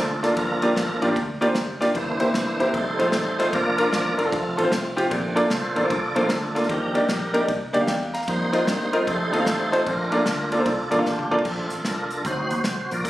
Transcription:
Already playing: fingered electric bass D2
0.00 tonewheel organ D4 F4 A4
0.23 grand piano A#3 D4 F4 A4 D5, snare, ride
0.31 tonewheel organ A#4
0.37 fingered electric bass G1, grand piano G2, tonewheel organ F3 A#3 D4 F4 A4 A#4, kick, ride
0.62 grand piano A#3 D4 F4 G4 D5, ride
0.76 fingered electric bass A1, snare, ride
1.02 fingered electric bass A#1, grand piano A#3 D4 F4 G4 D5, ride
1.09 grand piano A#3 D4 F4 G4 D5
1.16 fingered electric bass D2, kick, ride
1.41 fingered electric bass D#2, grand piano A#3 D4 F4 G4 D5, ride
1.47 grand piano A#3 D4 F4 G4 C5
1.55 fingered electric bass F#1, snare, ride
1.80 grand piano A#3 D4 F4 G4 D5, snare, ride
1.94 fingered electric bass G1, grand piano G2, tonewheel organ E3 A#3 D4 E4 C5, kick, ride
2.20 grand piano A#3 C4 E4 G4 C5, ride
2.34 fingered electric bass F1, snare, ride
2.60 fingered electric bass E1, grand piano A#3 C4 E4 G4 C5, ride
2.67 grand piano A#3 C4 E4 G4 A#4
2.73 fingered electric bass F1, tonewheel organ G3 A3 D#4 A4 C5, kick, ride
2.99 fingered electric bass A#1, grand piano A3 C4 D#4 F4 C5, ride
3.06 grand piano A3 C4 D#4 F4 C5
3.12 fingered electric bass A1, snare, ride
3.39 grand piano A3 C4 D#4 F4 C5, snare, ride
3.53 fingered electric bass F1, tonewheel organ F3 A#3 D4 F4 A#4 D5, kick, ride
3.78 grand piano D4 F4 A#4, ride
3.93 fingered electric bass A1, snare, ride
4.18 fingered electric bass G1, tonewheel organ C4 F4 A4, grand piano D4 F4 A#4, ride
4.24 grand piano D4 F4 A4
4.31 fingered electric bass F1, tonewheel organ F3 A3 C4, kick, ride
4.57 fingered electric bass A1, grand piano C4 F4 A4, ride
4.64 grand piano C4 F4 C5
4.72 fingered electric bass C2, snare, ride
4.96 grand piano C4 F4 G4, ride
5.10 fingered electric bass A#1, grand piano A#2, tonewheel organ D3 A3 C4, kick, ride
5.36 grand piano A#3 D4 F4 A4 D5, ride
5.50 fingered electric bass C2, tonewheel organ F4 A4 C5, snare, ride
5.76 fingered electric bass A1, grand piano A#3 D4 F4 A4 D5, ride
5.83 grand piano A#3 D4 F4 A4 C5, tonewheel organ F4 A4 D5
5.90 fingered electric bass C2, kick, ride
6.15 fingered electric bass A#1, tonewheel organ D3 A3 C4, grand piano A#3 D4 F4 A4 C5, ride
6.23 grand piano A#3 D4 F4 A4 C5, tonewheel organ A#4
6.29 fingered electric bass D2, tonewheel organ D4 F4 A4, snare, ride
6.55 grand piano A#3 D4 F4 A4 D5, snare, ride
6.63 tonewheel organ A#4, snare
6.69 fingered electric bass D#2, grand piano D#3, tonewheel organ F3 G3 D4 G4 A#4, kick, ride
6.94 grand piano A#3 D4 D#4 G4 D5, ride
7.09 fingered electric bass A#1, snare, ride
7.33 grand piano A#3 D4 D#4 G4 A#4, ride
7.41 grand piano A#3 D4 D#4 G4 D5
7.48 fingered electric bass C2, kick, ride
7.73 fingered electric bass D2, grand piano A#3 D4 D#4 G4 D5, ride
7.81 grand piano A#3 D4 D#4 G4 F5
7.87 fingered electric bass E2, grand piano D5 G5, snare, ride
8.14 grand piano F5 A#5, snare, ride
8.22 snare
8.28 fingered electric bass F2, tonewheel organ G3 A#3 D#4 C5, kick, ride
8.53 grand piano C4 D#4 F4 A#4 D#5, ride
8.67 fingered electric bass G2, snare, ride
8.93 grand piano C4 D#4 F4 A#4 D#5, ride
9.00 grand piano C4 D#4 F4 A#4 D#5
9.06 fingered electric bass F2, tonewheel organ G3 A3 D#4 A4 C5, kick, ride
9.32 fingered electric bass D#2, grand piano C4 D#4 F4 A4 D#5, ride
9.39 grand piano C4 D#4 F4 A4 F5
9.46 fingered electric bass A1, snare, ride
9.72 grand piano C4 D#4 F4 A4 C5, ride
9.86 fingered electric bass A#1, grand piano A#2, tonewheel organ A3 C4 D4 F4 A#4, kick, ride
10.12 grand piano A#3 D4 F4 A4 D5, ride
10.26 fingered electric bass D2, snare, ride
10.52 grand piano A#3 D4 F4 A4 D5, tonewheel organ D4 F4 A4, ride
10.58 grand piano A#3 D4 F4 A4 C5
10.66 fingered electric bass C2, kick, ride
10.91 fingered electric bass A1, grand piano A#3 D4 F4 A4 D5, ride
10.98 grand piano A#3 D4 F4 A4 F5
11.05 fingered electric bass A1, tonewheel organ D4 G4, grand piano A5, snare
11.19 high tom
11.31 grand piano A#3 D4 F4 A4 D5, mid tom
11.39 tonewheel organ G4, floor tom
11.45 fingered electric bass A#1, tonewheel organ A3 C4 D4 F4 A4, kick, crash
11.70 fingered electric bass A1, closed hi-hat
11.85 fingered electric bass C2, tonewheel organ D4 F4 A#4, snare, closed hi-hat
12.11 closed hi-hat
12.24 fingered electric bass D2, tonewheel organ F#3 C4 D#4 F#4 C5, kick, closed hi-hat
12.51 fingered electric bass D#2, closed hi-hat
12.64 fingered electric bass C2, snare, closed hi-hat
12.91 fingered electric bass A#1, tonewheel organ F4 A#4 D5, closed hi-hat
13.04 fingered electric bass G1, tonewheel organ A#3 F4 A4, kick, closed hi-hat

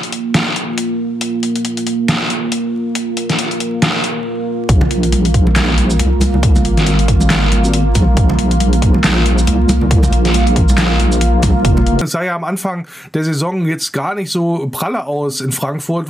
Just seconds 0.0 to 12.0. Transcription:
Already playing: ambient pad A#3 F4
0.03 closed hi-hat
0.12 closed hi-hat
0.34 snare, closed hi-hat
0.56 closed hi-hat
0.78 closed hi-hat
1.21 closed hi-hat
1.43 closed hi-hat
1.56 closed hi-hat
1.65 closed hi-hat
1.77 closed hi-hat
1.87 closed hi-hat
2.08 snare, closed hi-hat
2.30 closed hi-hat
2.52 closed hi-hat
2.95 closed hi-hat
3.17 closed hi-hat
3.30 snare, closed hi-hat
3.39 closed hi-hat
3.51 closed hi-hat
3.60 closed hi-hat
3.82 snare, closed hi-hat
4.04 closed hi-hat
4.69 wobble bass A#1, ambient pad A#3 F4, kick, closed hi-hat
4.81 muted conga, high conga, low conga
4.91 closed hi-hat
5.03 closed hi-hat
5.12 closed hi-hat, high conga
5.25 closed hi-hat
5.34 kick, closed hi-hat
5.47 high conga
5.56 snare, clap, closed hi-hat
5.78 closed hi-hat, high conga
5.90 shaker
5.99 wobble bass C2, closed hi-hat, muted conga
6.21 open hi-hat, muted conga, high conga, shaker
6.34 low conga
6.43 kick, closed hi-hat
6.56 high conga, low conga, shaker
6.65 wobble bass G#1, closed hi-hat
6.77 snare, closed hi-hat
6.87 closed hi-hat, high conga
6.99 closed hi-hat
7.08 kick, closed hi-hat
7.20 high conga, shaker
7.30 snare, clap, closed hi-hat
7.52 closed hi-hat, high conga
7.64 shaker
7.73 closed hi-hat
7.95 wobble bass A#1, kick, open hi-hat, muted conga, high conga, shaker
8.17 wobble bass A#1, kick, closed hi-hat
8.29 muted conga, high conga, low conga
8.39 closed hi-hat
8.51 closed hi-hat
8.60 closed hi-hat, high conga
8.73 closed hi-hat
8.82 kick, closed hi-hat
8.94 high conga
9.04 snare, clap, closed hi-hat
9.25 closed hi-hat, high conga
9.38 shaker
9.47 wobble bass C2, closed hi-hat, muted conga
9.69 open hi-hat, muted conga, high conga, shaker
9.81 low conga
9.91 kick, closed hi-hat
10.03 muted conga, high conga, low conga, shaker
10.13 wobble bass A#1, closed hi-hat
10.25 snare, closed hi-hat
10.34 closed hi-hat, high conga
10.47 closed hi-hat
10.56 kick, closed hi-hat
10.69 high conga, shaker
10.78 snare, clap, closed hi-hat
11.00 closed hi-hat, high conga
11.12 shaker
11.21 closed hi-hat
11.42 wobble bass A#1, kick, open hi-hat, muted conga, high conga, shaker
11.65 wobble bass F1, kick, closed hi-hat
11.77 muted conga, high conga, low conga
11.87 closed hi-hat

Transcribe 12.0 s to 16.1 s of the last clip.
Es sah ja am Anfang der Saison jetzt gar nicht so pralle aus in Frankfurt,